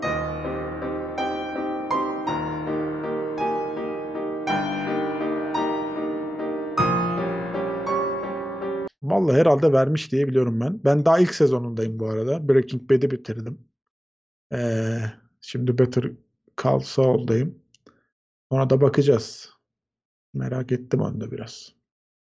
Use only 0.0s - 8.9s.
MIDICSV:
0, 0, Header, 1, 2, 480
1, 0, Start_track
1, 0, Tempo, 748130
1, 28, Time_signature, 6, 3, 24, 8
1, 1946, Tempo, 719424
1, 3386, Tempo, 763359
1, 3866, Tempo, 846262
1, 4346, Tempo, 715137
1, 5739, End_track
2, 0, Start_track
2, 0, Title_t, "Grand piano"
2, 0, Program_c, 0, 0
2, 0, Control_c, 0, 64, 127
2, 15, Note_on_c, 0, 75, 104
2, 22, Note_on_c, 0, 27, 70
2, 28, Note_on_c, 0, 39, 72
2, 39, Control_c, 0, 64, 0
2, 134, Control_c, 0, 64, 127
2, 262, Note_off_c, 0, 27, 0
2, 265, Note_off_c, 0, 39, 0
2, 284, Note_on_c, 0, 60, 57
2, 285, Note_on_c, 0, 63, 60
2, 288, Note_on_c, 0, 67, 64
2, 492, Note_off_c, 0, 60, 0
2, 492, Note_off_c, 0, 63, 0
2, 494, Note_off_c, 0, 67, 0
2, 524, Note_on_c, 0, 60, 60
2, 524, Note_on_c, 0, 67, 68
2, 528, Note_on_c, 0, 63, 61
2, 727, Note_off_c, 0, 60, 0
2, 727, Note_off_c, 0, 67, 0
2, 729, Note_off_c, 0, 63, 0
2, 736, Note_off_c, 0, 75, 0
2, 755, Note_on_c, 0, 79, 105
2, 757, Note_on_c, 0, 60, 58
2, 766, Note_on_c, 0, 63, 61
2, 768, Note_on_c, 0, 67, 65
2, 964, Note_off_c, 0, 60, 0
2, 970, Note_off_c, 0, 63, 0
2, 971, Note_off_c, 0, 67, 0
2, 997, Note_on_c, 0, 60, 54
2, 1000, Note_on_c, 0, 67, 64
2, 1002, Note_on_c, 0, 63, 60
2, 1209, Note_off_c, 0, 60, 0
2, 1211, Note_off_c, 0, 67, 0
2, 1212, Note_off_c, 0, 63, 0
2, 1223, Note_on_c, 0, 84, 112
2, 1231, Note_off_c, 0, 79, 0
2, 1231, Note_on_c, 0, 60, 59
2, 1234, Note_on_c, 0, 63, 60
2, 1245, Note_on_c, 0, 67, 67
2, 1448, Note_off_c, 0, 60, 0
2, 1450, Note_off_c, 0, 63, 0
2, 1456, Note_off_c, 0, 67, 0
2, 1456, Note_on_c, 0, 82, 108
2, 1461, Note_on_c, 0, 27, 74
2, 1462, Note_on_c, 0, 39, 75
2, 1468, Note_off_c, 0, 84, 0
2, 1482, Control_c, 0, 64, 0
2, 1583, Control_c, 0, 64, 127
2, 1698, Note_off_c, 0, 27, 0
2, 1699, Note_off_c, 0, 39, 0
2, 1708, Note_on_c, 0, 58, 63
2, 1711, Note_on_c, 0, 63, 65
2, 1714, Note_on_c, 0, 67, 68
2, 1922, Note_off_c, 0, 58, 0
2, 1923, Note_off_c, 0, 63, 0
2, 1925, Note_off_c, 0, 67, 0
2, 1944, Note_on_c, 0, 58, 64
2, 1945, Note_on_c, 0, 63, 61
2, 1948, Note_on_c, 0, 67, 74
2, 2164, Note_off_c, 0, 58, 0
2, 2165, Note_off_c, 0, 63, 0
2, 2166, Note_off_c, 0, 67, 0
2, 2176, Note_on_c, 0, 80, 108
2, 2182, Note_off_c, 0, 82, 0
2, 2192, Note_on_c, 0, 58, 66
2, 2193, Note_on_c, 0, 67, 68
2, 2196, Note_on_c, 0, 63, 60
2, 2408, Note_off_c, 0, 58, 0
2, 2409, Note_off_c, 0, 67, 0
2, 2410, Note_off_c, 0, 63, 0
2, 2432, Note_on_c, 0, 58, 62
2, 2435, Note_on_c, 0, 67, 69
2, 2436, Note_on_c, 0, 63, 66
2, 2650, Note_off_c, 0, 58, 0
2, 2652, Note_off_c, 0, 63, 0
2, 2652, Note_off_c, 0, 67, 0
2, 2688, Note_on_c, 0, 58, 60
2, 2689, Note_on_c, 0, 63, 62
2, 2692, Note_on_c, 0, 67, 71
2, 2901, Note_off_c, 0, 58, 0
2, 2901, Note_off_c, 0, 63, 0
2, 2903, Note_off_c, 0, 67, 0
2, 2906, Note_on_c, 0, 79, 127
2, 2911, Note_off_c, 0, 80, 0
2, 2913, Note_on_c, 0, 31, 81
2, 2921, Note_on_c, 0, 43, 87
2, 2927, Control_c, 0, 64, 0
2, 3034, Control_c, 0, 64, 127
2, 3145, Note_off_c, 0, 31, 0
2, 3149, Note_off_c, 0, 43, 0
2, 3165, Note_on_c, 0, 58, 70
2, 3170, Note_on_c, 0, 67, 76
2, 3172, Note_on_c, 0, 63, 70
2, 3368, Note_off_c, 0, 58, 0
2, 3371, Note_off_c, 0, 67, 0
2, 3372, Note_off_c, 0, 63, 0
2, 3392, Note_on_c, 0, 58, 66
2, 3393, Note_on_c, 0, 63, 68
2, 3395, Note_on_c, 0, 67, 70
2, 3594, Note_off_c, 0, 58, 0
2, 3594, Note_off_c, 0, 63, 0
2, 3595, Note_off_c, 0, 67, 0
2, 3607, Note_off_c, 0, 79, 0
2, 3607, Note_on_c, 0, 82, 112
2, 3618, Note_on_c, 0, 58, 66
2, 3620, Note_on_c, 0, 63, 71
2, 3627, Note_on_c, 0, 67, 80
2, 3843, Note_off_c, 0, 58, 0
2, 3844, Note_off_c, 0, 63, 0
2, 3848, Note_off_c, 0, 67, 0
2, 3867, Note_on_c, 0, 63, 66
2, 3870, Note_on_c, 0, 58, 60
2, 3870, Note_on_c, 0, 67, 66
2, 4089, Note_off_c, 0, 63, 0
2, 4091, Note_off_c, 0, 58, 0
2, 4091, Note_off_c, 0, 67, 0
2, 4110, Note_on_c, 0, 58, 64
2, 4113, Note_on_c, 0, 63, 68
2, 4116, Note_on_c, 0, 67, 69
2, 4322, Note_off_c, 0, 58, 0
2, 4324, Note_off_c, 0, 63, 0
2, 4325, Note_off_c, 0, 67, 0
2, 4331, Note_on_c, 0, 87, 121
2, 4335, Note_on_c, 0, 34, 81
2, 4341, Note_on_c, 0, 46, 90
2, 4343, Note_off_c, 0, 82, 0
2, 4358, Control_c, 0, 64, 0
2, 4475, Control_c, 0, 64, 127
2, 4582, Note_off_c, 0, 34, 0
2, 4586, Note_off_c, 0, 46, 0
2, 4594, Note_on_c, 0, 55, 70
2, 4596, Note_on_c, 0, 61, 71
2, 4596, Note_on_c, 0, 67, 73
2, 4808, Note_off_c, 0, 55, 0
2, 4809, Note_off_c, 0, 61, 0
2, 4809, Note_off_c, 0, 67, 0
2, 4837, Note_on_c, 0, 55, 70
2, 4842, Note_on_c, 0, 61, 72
2, 4845, Note_on_c, 0, 67, 75
2, 5045, Note_off_c, 0, 55, 0
2, 5048, Note_off_c, 0, 61, 0
2, 5050, Note_off_c, 0, 67, 0
2, 5058, Note_off_c, 0, 87, 0
2, 5060, Note_on_c, 0, 85, 102
2, 5071, Note_on_c, 0, 61, 72
2, 5075, Note_on_c, 0, 55, 65
2, 5080, Note_on_c, 0, 67, 66
2, 5284, Note_off_c, 0, 61, 0
2, 5286, Note_off_c, 0, 55, 0
2, 5288, Note_off_c, 0, 67, 0
2, 5305, Note_on_c, 0, 55, 64
2, 5305, Note_on_c, 0, 61, 69
2, 5307, Note_on_c, 0, 67, 69
2, 5522, Note_off_c, 0, 55, 0
2, 5522, Note_off_c, 0, 61, 0
2, 5523, Note_off_c, 0, 67, 0
2, 5562, Note_on_c, 0, 61, 59
2, 5563, Note_on_c, 0, 55, 65
2, 5566, Note_on_c, 0, 67, 72
2, 5739, Note_off_c, 0, 55, 0
2, 5739, Note_off_c, 0, 61, 0
2, 5739, Note_off_c, 0, 67, 0
2, 5739, Note_off_c, 0, 85, 0
2, 5739, End_track
0, 0, End_of_file